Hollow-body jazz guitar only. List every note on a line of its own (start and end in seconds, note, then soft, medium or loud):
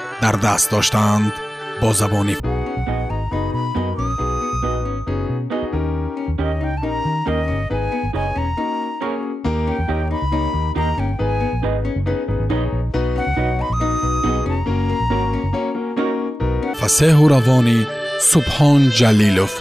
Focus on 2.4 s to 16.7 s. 2.66 2.79 C#4 medium
3.10 3.23 D#4 medium
3.33 3.73 D#4 medium
3.76 3.89 B3 medium
3.99 4.11 C#4 medium
4.41 4.54 B3 medium
4.85 4.98 C#4 medium
5.07 5.48 C#4 medium
5.51 5.92 D#4 medium
6.17 6.30 C#4 medium
6.61 6.74 D#4 medium
6.83 7.24 D#4 medium
7.26 7.39 A#3 medium
7.48 7.61 C#4 medium
7.92 8.05 B3 medium
8.35 8.48 C#4 medium
8.57 8.98 D#4 medium
9.02 9.42 C#4 medium
9.67 9.80 C#4 medium
10.11 10.24 D#4 medium
10.32 10.73 D#4 medium
10.76 10.89 A#3 medium
10.98 11.11 C#4 medium
11.41 11.54 B3 medium
11.85 11.98 C#4 medium
12.07 12.48 C#4 medium
12.50 12.91 D#4 medium
13.16 13.28 C#4 medium
13.59 13.72 D#4 medium
13.81 14.21 D#4 loud
14.25 14.37 B3 medium
14.46 14.59 C#4 medium
14.89 15.02 A#3 medium
15.33 15.46 C#4 medium
15.55 15.95 C#4 medium
15.97 16.38 D#4 medium
16.63 16.74 C#4 medium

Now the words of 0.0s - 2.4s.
дар даст доштаанд бо забони